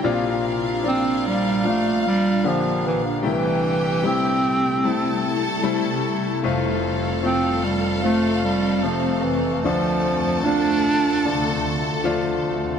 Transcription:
<<
  \new Staff \with { instrumentName = "Violin section" } { \time 4/4 \key f \major \tempo 4 = 75 <d' f''>1 | <g' g''>2 <a' a''>2 | <a' f''>1 | <a' a''>1 | }
  \new Staff \with { instrumentName = "Grand piano" } { \time 4/4 \key f \major << { <f bes d' f'>4 <f bes d' f'>4 <f d' f'>4 <d bes d' g'>4 | <g a c' e'>4 <g a c' e'>4 <g a c' e'>4 <g a c' e'>4 | <f a c' f'>4 <f a c' f'>4 <f a c' f'>4 <c a c'>4 | <f a d' f'>4 <f a d' f'>4 <f a d' f'>4 <f a d' f'>4 | } \\ { <bes,, bes,>1 | <c, c>1 | <f,, f,>1 | <d, d>1 | } >> }
  \new Staff \with { instrumentName = "Ambient pad" } { \clef bass \time 4/4 \key f \major << { <bes, f''>1 | <c g e'>1 | <f, c c'>1 | <d, d>1 | } \\ { d'1 | a1 | a1~ | a1 | } >> }
  \new Staff \with { instrumentName = "Clarinet" } { \clef bass \time 4/4 \key f \major r4 c'8 g8 a8 g8 f8 e8 | e4 c'2 r4 | r4 c'8 g8 a8 g8 f8 e8 | f4 d'2 r4 | }
>>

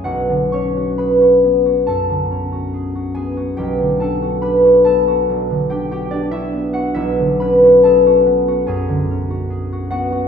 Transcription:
\new Staff \with { instrumentName = "Harp" } { \time 4/4 \key b \dorian \tempo 4 = 71 << { <fis' fis'' gis''>8 <cis'' cis'''>8 <b' b''>4 <a' a''>4. <gis' gis''>8 | <g' g''>8 <a' a''>8 <b' b''>8 <a' a''>4 <g' g''>16 <g' g''>16 <d' d''>16 <e' e''>8 <fis' fis''>16 | <e' e''>8 <b' b''>8 <a' a''>4 <gis' gis''>4. <fis' fis''>8 | } \\ { <b,, cis''>16 d16 cis'16 fis'16 gis'16 fis'16 b16 fis'16 fis,16 d16 cis'16 fis'16 gis'16 fis'16 b16 fis'16 | b,,16 d16 d'16 fis'16 g'16 fis'16 b16 fis'16 b,,16 d16 d'16 fis'16 g'16 fis'16 b8 | b,,16 d16 cis'16 fis'16 gis'16 fis'16 b16 fis'16 fis,16 d16 cis'16 fis'16 gis'16 fis'16 b16 fis'16 | } >> }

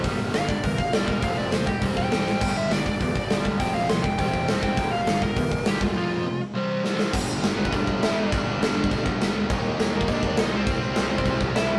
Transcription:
<<
  \new Staff \with { instrumentName = "Lead electric guitar" } { \time 4/4 \key c \lydian \tempo 4 = 203 r4 f''8 d''8 bes'8 f''8 d''8 bes'8 | f''8 d''8 c''8 g'8 r8 g''4. | g''8 e''8 d''8 d''2 r8 | g''8 f''8 c'''8 g''8 g''4 r8 g''8~ |
g''8 f''4 bes'4. g'8 f'8 | f'4. r2 r8 | r4. <b b'>8 <d' d''>4 <e' e''>8 <d' d''>8~ | <d' d''>2~ <d' d''>8 r4. |
r4. <bes bes'>8 <d' d''>4 <ees' ees''>8 <c' c''>8~ | <c' c''>2~ <c' c''>8 r8 <e' e''>4 | }
  \new Staff \with { instrumentName = "Distorted electric guitar" } { \clef bass \time 4/4 \key c \lydian <g, d g>4 <g, d>8 r8 <g, d>8 r8 <g, d g>4 | <f a c'>4 <f a>8 r8 <e g c'>4 <e g c'>4 | <g, d g>4 <g, d>8 r8 <g, d>8 r8 <g, d g>4 | <f a c'>4 <f a>8 r8 <e g c'>4 <e g c'>4 |
<g, d g>4 <g, d>8 r8 <g, d>8 r8 <g, d g>4 | <f a c'>4 <f a>8 r8 <e g c'>4 <e g c'>4 | <g, d g b d'>4. <g, d g b d'>4. <g, d g b d'>4 | <g, d g b d'>4. <g, d g b d'>4. <g, d g b d'>4 |
<ees g bes ees'>4. <ees g bes ees'>4. <ees g bes ees'>8 <c g c' e'>8~ | <c g c' e'>4 <c g c' e'>4. <c g c' e'>4 r8 | }
  \new Staff \with { instrumentName = "Overdriven electric guitar" } { \clef bass \time 4/4 \key c \lydian <g, d g>4 <g, d>8 r8 <g, d>8 r8 <g, d g>4 | <f, c f>4 <f, c>8 r8 <c g c'>4 <c g c'>4 | <g, d g>4 <g, d>8 r8 <g, d>8 r8 <g, d g>4 | <f, c f>4 <f, c>8 r8 <c g c'>4 <c g c'>4 |
<g, d g>4 <g, d>8 r8 <g, d>8 r8 <g, d g>4 | <f, c f>4 <f, c>8 r8 <c g c'>4 <c g c'>4 | <g, d g>2 <g, d g>2 | <g, d g>2 <g, d g>2 |
<ees bes ees'>2 <ees bes ees'>4. <c g c'>8~ | <c g c'>4. <c g c'>2 r8 | }
  \new Staff \with { instrumentName = "Picked electric bass" } { \clef bass \time 4/4 \key c \lydian g,,8 g,,8 g,,8 g,,8 e,8 g,,8 g,,8 e,,8 | f,,8 f,,8 ees,8 e,,8 e,,4 e,,8 a,,8 | g,,8 g,,8 g,,8 g,,8 e,8 g,,8 g,,8 d,8 | f,,8 f,,8 ees,8 e,,8 e,,4 e,,8 fis,,8 |
g,,8 g,,8 g,,8 g,,8 e,8 g,,8 g,,8 d,8 | r1 | g,,4 g,,8 g,,8 g,,8 g,,8 g,,8 g,,8 | g,,8 g,,8 g,,8 g,,8 g,,8 g,,8 g,,8 d,8 |
ees,4 ees,8 ees,8 ees,8 ees,8 b,,8 c,8 | c,8 c,8 c,8 c,8 c,8 c,8 c,8 c,8 | }
  \new DrumStaff \with { instrumentName = "Drums" } \drummode { \time 4/4 <hho bd>4 <hho sn>8 bd8 <hho bd>8 bd8 <hho sn>8 bd8 | <hho bd>4 <hho sn>8 bd8 <hho bd>8 bd8 <hho sn>8 sn8 | <cymc bd>4 <hho sn>8 bd8 <hho bd>8 bd8 <hho sn>8 bd8 | <hho bd>4 <hho sn>8 bd8 <hho bd>8 bd8 <hho sn>8 bd8 |
<hho bd>4 <hho sn>8 bd8 <hho bd>8 bd8 <hho sn>8 bd8 | r4 r4 r4 sn8 sn8 | <cymc bd>4 <cymc sn>8. bd16 <cymc bd>8 bd8 <cymc sn>4 | <cymc bd>4 <cymc sn>8. bd16 <cymc bd>8 bd8 <cymc sn>4 |
<cymc bd>4 <cymc sn>8. bd16 <cymc bd>8 bd8 <cymc sn>4 | <cymc bd>4 <cymc sn>8. bd16 <cymc bd>8 bd8 <cymc sn>4 | }
>>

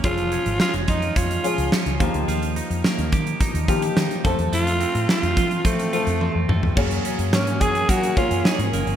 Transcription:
<<
  \new Staff \with { instrumentName = "Analog synth pad" } { \time 4/4 \key ges \lydian \tempo 4 = 107 r1 | r1 | r1 | <ges bes' des'' aes''>1 | }
  \new Staff \with { instrumentName = "Alto saxophone" } { \time 4/4 \key ges \lydian f'4 f'8 ees'8 f'4 r4 | r1 | f'4 f'4 a4. r8 | r4 des'8 aes'8 ges'8 f'4 r8 | }
  \new Staff \with { instrumentName = "Clean electric guitar" } { \time 4/4 \key ges \lydian f8 des'8 aes8 f'8 des'8 f'8 des'8 f8 | f8 ees'8 bes8 g'8 ees'8 f'16 g'16 ees'8 a8 | a8 c'8 a8 f'8 c'8 f'8 c'8 a8 | ges8 des'8 bes8 aes'8 bes8 des'8 aes'8 bes8 | }
  \new Staff \with { instrumentName = "Grand piano" } { \time 4/4 \key ges \lydian <f aes des' aes'>4 r4. <f aes des' aes'>4 <f bes ees' g'>8~ | <f bes ees' g'>4 r4. <f bes ees' g'>4 <f a c' a'>8~ | <f a c' a'>4 r4. <f a c' a'>4 r8 | <ges bes des' aes'>4 r4. <ges bes des' aes'>4 r8 | }
  \new Staff \with { instrumentName = "Fingered electric bass" } { \clef bass \time 4/4 \key ges \lydian f,,8. aes,,16 r16 f,,16 f,8 f,8 r16 des,16 r16 des,16 ees,16 d,16 | ees,8. f,16 r16 ees,16 ees8 r16 ees,16 ees8 ees16 r16 f,16 e,16 | f,8. a,16 r16 f,16 f8 f8 r16 f,8 f,16 f,8 | ges,8 r16 ges,16 aes,8 ges,8 ges8 r16 ges,16 r16 aes,16 ges,,16 g,,16 | }
  \new DrumStaff \with { instrumentName = "Drums" } \drummode { \time 4/4 <hh bd>16 hh16 hh16 hh16 sn16 hh16 <hh bd>16 hh16 <hh bd>16 hh16 hh16 hh16 sn16 hh16 <hh bd>16 hh16 | hh16 hh16 hh16 hh16 sn16 hh16 <hh bd>16 hh16 <hh bd>16 hh16 <hh bd>16 hh16 sn16 hh16 <hh bd>16 hh16 | hh16 hh16 hh16 hh16 sn16 hh16 <hh bd>16 hh16 <hh bd>16 hh16 hh16 hh16 tommh8 toml16 tomfh16 | <cymc bd>16 hh16 hh16 hh16 sn16 hh16 <hh bd>16 hh16 <hh bd>16 hh16 <hh bd>16 hh16 sn16 hh16 hh16 hh16 | }
>>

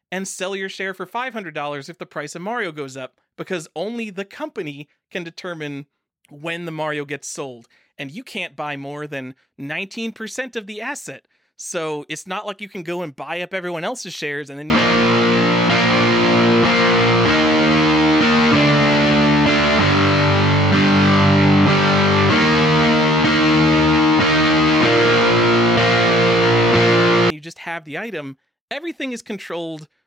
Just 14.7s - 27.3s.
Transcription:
\new Staff \with { instrumentName = "Overdriven electric guitar" } { \clef bass \time 4/4 \key bes \major \tempo 4 = 95 <bes, f bes>4. <bes, f bes>4. <bes, f bes>4 | <ees bes ees'>4. <ees bes ees'>8 <d a d'>4. <d a d'>8 | <g, d g>4. <g, d g>4. <g, d g>4 | <ees bes ees'>4. <ees bes ees'>4. <ees bes ees'>4 |
<bes, f bes>4. <bes, f bes>4. <bes, f bes>4 | }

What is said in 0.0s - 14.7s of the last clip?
and sell your share for $500 if the price of Mario goes up because only the company can determine when the Mario gets sold. And you can't buy more than 19% of the asset. So it's not like you can go and buy up everyone else's shares and then